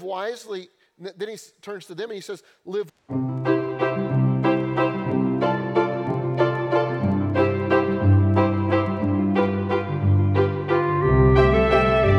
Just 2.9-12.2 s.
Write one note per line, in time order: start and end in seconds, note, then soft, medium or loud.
3.11 3.37 C3 soft
3.11 4.09 C3 soft
3.28 3.78 E4 soft
3.45 3.53 E4 soft
3.45 4.43 G4 soft
3.45 3.53 G4 soft
3.45 3.53 C5 soft
3.63 4.59 C5 soft
3.79 4.26 E4 soft
3.79 3.88 E4 soft
3.79 3.87 G4 soft
3.79 3.87 C5 soft
3.95 4.92 G3 soft
4.10 5.07 C3 soft
4.10 4.37 C3 soft
4.27 4.76 E4 soft
4.43 4.52 E4 soft
4.43 5.10 G4 soft
4.43 4.52 G4 soft
4.43 4.51 C5 soft
4.60 7.53 C5 soft
4.76 4.84 E4 soft
4.76 5.10 E4 soft
4.76 4.85 G4 soft
4.76 4.86 C5 soft
4.93 5.10 G3 soft
5.08 6.07 C3 soft
5.08 5.34 C3 medium
5.24 5.75 F4 soft
5.41 5.49 F4 soft
5.41 5.50 A4 soft
5.41 6.38 A4 soft
5.41 5.49 D5 soft
5.59 6.56 D5 soft
5.74 5.84 F4 soft
5.74 6.22 F4 soft
5.74 5.82 A4 soft
5.74 5.83 D5 soft
5.92 6.88 C4 soft
6.07 6.32 C3 medium
6.07 7.06 C3 soft
6.23 6.72 F4 soft
6.38 6.47 F4 soft
6.38 6.46 A4 soft
6.38 7.05 A4 soft
6.38 6.46 D5 soft
6.57 7.06 D5 soft
6.71 6.80 F4 soft
6.71 7.05 F4 soft
6.71 6.82 A4 soft
6.71 6.79 D5 soft
6.89 9.04 C4 soft
7.04 8.02 G2 soft
7.04 7.29 G2 medium
7.20 7.70 E4 soft
7.35 7.44 E4 soft
7.35 7.45 G4 soft
7.35 8.35 G4 soft
7.35 7.43 C5 soft
7.54 8.52 C5 soft
7.70 7.78 E4 soft
7.70 8.18 E4 soft
7.70 7.79 G4 soft
7.70 7.78 C5 soft
7.87 8.85 G3 soft
8.03 9.01 G2 soft
8.03 8.29 G2 medium
8.19 8.69 E4 soft
8.35 8.43 E4 soft
8.35 9.34 G4 soft
8.35 8.44 G4 soft
8.35 8.45 C5 soft
8.53 9.04 C5 soft
8.70 8.78 E4 soft
8.70 9.04 E4 soft
8.70 8.79 G4 soft
8.70 8.79 C5 soft
8.86 11.18 G3 soft
9.02 9.28 G2 medium
9.02 10.01 G2 soft
9.19 9.69 F4 soft
9.35 9.44 F4 soft
9.35 10.34 G4 soft
9.35 9.43 G4 soft
9.35 9.44 B4 soft
9.53 10.53 B4 soft
9.69 9.78 F4 soft
9.69 10.17 F4 soft
9.69 9.78 G4 soft
9.69 9.77 B4 soft
9.88 10.87 D3 soft
10.01 10.28 G2 soft
10.01 11.05 G2 soft
10.18 10.70 F4 soft
10.35 10.45 F4 soft
10.35 12.19 G4 soft
10.35 10.44 G4 soft
10.35 10.43 B4 soft
10.54 11.06 B4 soft
10.69 11.03 F4 soft
10.69 10.78 F4 soft
10.69 11.06 F4 soft
10.69 10.78 G4 soft
10.69 10.77 B4 soft
10.88 11.06 D3 soft
11.02 11.31 C2 soft
11.02 11.31 C3 soft
11.02 12.05 C3 soft
11.02 11.55 G4 medium
11.20 11.54 G3 soft
11.36 11.67 A3 soft
11.36 11.45 C4 soft
11.36 11.45 G4 soft
11.36 12.00 E5 soft
11.36 11.45 E5 soft
11.36 11.44 G5 soft
11.53 11.87 G3 soft
11.53 12.05 A4 soft
11.70 12.00 A3 soft
11.70 11.78 C4 soft
11.70 11.79 G4 soft
11.70 11.79 E5 soft
11.70 11.79 G5 soft
11.88 12.19 G3 soft
12.03 12.19 G1 soft
12.03 12.19 G2 soft
12.03 12.19 G4 soft
12.03 12.19 D5 soft